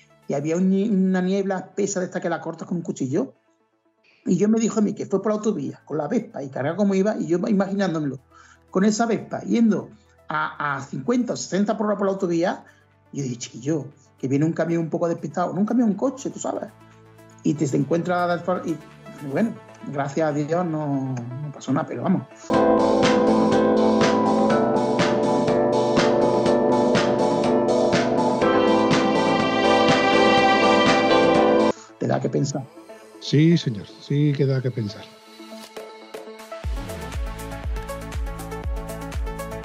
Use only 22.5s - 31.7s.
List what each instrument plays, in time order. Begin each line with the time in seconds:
Already playing: tonewheel organ G3 A3 C4, tine electric piano A3 E4 G4 B4 C5
22.53 picked electric bass A1, tine electric piano A3 E4 G4 B4 C5, kick, closed hi-hat, muted conga
22.78 picked electric bass A2, open hi-hat, high conga
22.91 picked electric bass A2, high conga
23.02 picked electric bass A1, tine electric piano A3 E4 G4 B4 C5, kick, snare, closed hi-hat, muted conga
23.16 muted conga, high conga
23.27 picked electric bass A2, open hi-hat, low conga
23.40 low conga
23.51 picked electric bass A1, tine electric piano A3 E4 G4 B4 C5, kick, closed hi-hat, muted conga
23.65 muted conga
23.76 picked electric bass A2, open hi-hat
24.01 picked electric bass A1, tine electric piano B5, kick, snare, closed hi-hat
24.13 muted conga
24.24 picked electric bass A2, tine electric piano G5, open hi-hat, low conga
24.38 high conga
24.50 picked electric bass B1, tine electric piano B2 B3 F4 A4 D5, tonewheel organ D3 A3 B3, kick, closed hi-hat, muted conga
24.63 muted conga
24.74 picked electric bass B2, open hi-hat, high conga
24.87 picked electric bass B2, high conga
24.98 tine electric piano B2 B3 F4 A4 D5, kick, snare, closed hi-hat, muted conga
25.12 muted conga, high conga
25.23 picked electric bass B2, open hi-hat, low conga
25.36 low conga
25.47 picked electric bass B1, tine electric piano B2 B3 F4 A4 D5, kick, closed hi-hat, muted conga
25.72 picked electric bass B2, open hi-hat
25.96 picked electric bass B1, tine electric piano B2 B3 F4 A4 C#5, kick, snare, closed hi-hat, muted conga
26.03 tine electric piano D5
26.09 muted conga
26.20 picked electric bass B2, open hi-hat, low conga
26.34 high conga
26.45 picked electric bass B1, tine electric piano B2 B3 F4 A4 D5, kick, closed hi-hat
26.69 picked electric bass B2, open hi-hat, high conga
26.82 picked electric bass B2, high conga
26.94 picked electric bass B1, tine electric piano B2 B3 F4 A4 D5, kick, snare, closed hi-hat, muted conga
27.07 high conga
27.18 picked electric bass B2, open hi-hat, low conga
27.31 low conga
27.42 picked electric bass B1, tine electric piano B2 B3 F4 A4 D5, kick, closed hi-hat, muted conga
27.68 picked electric bass B2, tine electric piano E5, open hi-hat
27.93 picked electric bass B1, tine electric piano F5, kick, snare, closed hi-hat
28.04 muted conga
28.15 picked electric bass B2, tine electric piano A5, open hi-hat, low conga
28.30 high conga
28.41 picked electric bass A1, tonewheel organ G3 A3 C4, tine electric piano A3 E4 G4 B4 C5, string section G4 G5, kick, closed hi-hat, muted conga
28.53 tine electric piano A3 E4 G4 B4 C5
28.65 picked electric bass A2, open hi-hat, high conga
28.78 closed hi-hat, high conga
28.90 picked electric bass A1, kick, snare, closed hi-hat, muted conga
29.02 muted conga, high conga
29.14 picked electric bass A2, open hi-hat, low conga
29.27 closed hi-hat, low conga
29.38 picked electric bass A1, kick, closed hi-hat, muted conga
29.63 picked electric bass A2, tine electric piano A3 E4 G4 B4 D5, open hi-hat
29.76 closed hi-hat
29.88 picked electric bass A1, kick, snare, closed hi-hat, muted conga
30.00 muted conga
30.11 picked electric bass A2, tine electric piano A3 E4 G4 B4 C5, open hi-hat, low conga
30.25 closed hi-hat, high conga
30.37 picked electric bass A1, kick, closed hi-hat, muted conga
30.50 muted conga
30.60 picked electric bass A2, tine electric piano A3 E4 G4 B4 D5, open hi-hat, high conga
30.75 closed hi-hat, high conga
30.86 picked electric bass A1, kick, snare, closed hi-hat, muted conga
30.99 high conga
31.09 picked electric bass A2, tine electric piano A3 E4 G4 B4 C5, open hi-hat, low conga
31.23 closed hi-hat, low conga
31.34 picked electric bass A1, tine electric piano A3 E4 G4 B4 D5, kick, closed hi-hat, muted conga
31.48 muted conga
31.59 picked electric bass A2, open hi-hat